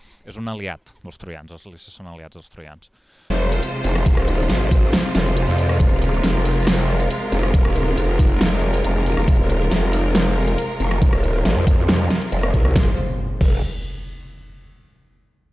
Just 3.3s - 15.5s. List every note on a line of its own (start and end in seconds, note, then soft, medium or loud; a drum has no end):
3.30 3.61 F1 loud
3.30 12.72 C3 medium
3.30 12.72 G#3 medium
3.30 12.72 F4 medium
3.30 5.76 C5 medium
3.52 closed hi-hat soft
3.63 closed hi-hat medium
3.84 4.04 F1 loud
3.84 closed hi-hat soft
3.95 cross-stick soft
4.06 4.15 F1 medium
4.06 kick loud
4.06 closed hi-hat medium
4.17 4.48 D#1 medium
4.17 cross-stick medium
4.28 closed hi-hat soft
4.50 4.70 G#1 medium
4.50 snare medium
4.50 closed hi-hat medium
4.71 4.91 G#1 medium
4.71 kick loud
4.71 open hi-hat medium
4.93 snare loud
4.93 closed hi-hat medium
5.15 5.46 F1 medium
5.15 snare medium
5.26 closed hi-hat soft
5.37 closed hi-hat medium
5.48 5.78 F2 loud
5.58 closed hi-hat soft
5.69 cross-stick soft
5.80 5.89 F1 medium
5.80 12.72 A#4 medium
5.80 kick loud
5.80 closed hi-hat medium
5.91 6.22 D#1 medium
6.02 closed hi-hat soft
6.23 7.09 F1 loud
6.23 snare medium
6.23 closed hi-hat medium
6.45 open hi-hat medium
6.67 snare loud
6.67 closed hi-hat medium
7.00 closed hi-hat soft
7.10 closed hi-hat medium
7.32 7.52 F1 loud
7.32 closed hi-hat soft
7.43 cross-stick soft
7.54 7.63 F1 loud
7.54 kick loud
7.54 closed hi-hat medium
7.65 7.96 D#1 medium
7.65 cross-stick medium
7.76 closed hi-hat soft
7.97 8.83 F1 medium
7.97 closed hi-hat medium
8.19 kick loud
8.19 open hi-hat medium
8.41 snare loud
8.41 closed hi-hat medium
8.74 closed hi-hat soft
8.84 9.15 F1 loud
8.84 closed hi-hat medium
9.06 closed hi-hat soft
9.17 9.26 F1 loud
9.17 cross-stick medium
9.28 9.37 F1 medium
9.28 kick loud
9.28 closed hi-hat medium
9.39 9.70 D#1 medium
9.50 closed hi-hat soft
9.71 10.57 F1 loud
9.71 snare medium
9.71 closed hi-hat medium
9.93 open hi-hat medium
10.15 snare loud
10.15 closed hi-hat medium
10.48 closed hi-hat soft
10.58 closed hi-hat medium
10.80 11.00 F1 loud
10.80 closed hi-hat soft
10.91 cross-stick medium
11.02 11.11 F1 loud
11.02 kick loud
11.02 closed hi-hat medium
11.13 11.43 D#1 medium
11.13 cross-stick medium
11.23 closed hi-hat medium
11.45 11.54 G#1 loud
11.45 snare medium
11.45 closed hi-hat medium
11.56 11.76 F2 medium
11.67 kick loud
11.67 open hi-hat medium
11.78 12.09 F2 medium
11.89 snare loud
11.89 closed hi-hat medium
12.10 snare medium
12.21 closed hi-hat medium
12.32 12.52 F1 loud
12.32 closed hi-hat medium
12.43 cross-stick medium
12.54 12.74 C2 loud
12.54 kick medium
12.54 closed hi-hat medium
12.65 cross-stick medium
12.76 12.88 F1 medium
12.76 12.96 C3 medium
12.76 12.96 G#3 medium
12.76 12.96 F4 medium
12.76 12.96 C5 medium
12.76 kick loud
12.76 snare medium
12.76 impact medium
13.41 13.61 F1 medium
13.41 kick loud
13.41 crash medium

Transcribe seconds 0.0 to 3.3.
És un aliat dels troians, els licis són aliats dels troians,